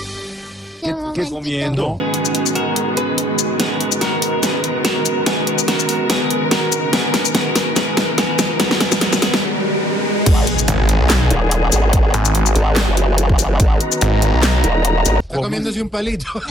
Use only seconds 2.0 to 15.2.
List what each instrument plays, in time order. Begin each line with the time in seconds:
Already playing: string section D#3 G#3 B3 G#4, ambient pad G#3 B3 C#4 F#4 D#5, clean electric guitar B3 G#4
2.14 closed hi-hat
2.25 shaker
2.35 closed hi-hat
2.46 shaker
2.55 clean electric guitar F#4 A#4, closed hi-hat
2.76 closed hi-hat
2.97 clean electric guitar G#4 B4, closed hi-hat
3.18 closed hi-hat
3.39 closed hi-hat, shaker
3.60 clean electric guitar B3 G#4, string section A#4, snare, closed hi-hat, riser
3.81 closed hi-hat
3.92 shaker
4.01 clean electric guitar F#4 A#4, snare, closed hi-hat
4.22 open hi-hat
4.43 clean electric guitar B3 G#4, snare, closed hi-hat, shaker
4.64 closed hi-hat
4.85 clean electric guitar F#4 A#4, snare, closed hi-hat
5.06 closed hi-hat, shaker
5.26 clean electric guitar B3 G#4, snare, closed hi-hat
5.47 closed hi-hat
5.59 shaker
5.68 clean electric guitar F#4 A#4, snare, closed hi-hat
5.79 shaker
5.89 open hi-hat
6.10 clean electric guitar B3 G#4, snare, closed hi-hat
6.30 closed hi-hat
6.51 clean electric guitar F#4 A#4, snare, closed hi-hat
6.72 closed hi-hat, shaker
6.93 clean electric guitar B3 G#4, snare, closed hi-hat
7.14 snare, closed hi-hat
7.25 shaker
7.35 clean electric guitar B3 G#4, snare, closed hi-hat
7.56 snare, open hi-hat
7.76 clean electric guitar B3 G#4, snare, closed hi-hat, shaker
7.97 snare, closed hi-hat
8.18 clean electric guitar B3 G#4, snare, closed hi-hat
8.39 snare, closed hi-hat, shaker
8.60 clean electric guitar B3 G#4, snare, closed hi-hat
8.71 snare
8.80 clean electric guitar B3 G#4, snare, closed hi-hat
8.92 snare, shaker
9.01 clean electric guitar B3 G#4, snare, closed hi-hat
9.13 snare, shaker
9.22 clean electric guitar B3 G#4, snare, open hi-hat
9.34 snare
10.26 wobble bass G#1, string section D#3 G#3 B3 G#4, ambient pad C#4, kick, closed hi-hat, crash, impact
10.42 ambient pad F#4
10.47 closed hi-hat
10.59 shaker
10.68 detuned saw bass G#1, closed hi-hat
10.87 ambient pad B4, closed hi-hat
11.00 detuned saw bass B1, ambient pad D#5
11.10 snare, clap, closed hi-hat, shaker
11.31 wobble bass D#1, closed hi-hat
11.51 closed hi-hat
11.72 wobble bass G#1, open hi-hat, shaker
11.93 kick, closed hi-hat
12.14 detuned saw bass G#1, closed hi-hat
12.25 shaker
12.35 closed hi-hat
12.46 shaker
12.55 wobble bass G#1, closed hi-hat
12.76 snare, clap, closed hi-hat
12.88 wobble bass F#1
12.97 closed hi-hat
13.18 closed hi-hat
13.29 kick
13.39 open hi-hat, shaker
13.60 wobble bass G#1, string section A#5, kick, closed hi-hat
13.81 closed hi-hat
13.92 shaker
14.01 detuned saw bass G#1, closed hi-hat
14.22 closed hi-hat
14.34 detuned saw bass B1
14.43 snare, clap, closed hi-hat, shaker
14.64 wobble bass D#1, closed hi-hat
14.85 closed hi-hat
15.06 wobble bass G#1, open hi-hat, shaker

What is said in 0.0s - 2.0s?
¿Qué, ¿Qué comiendo?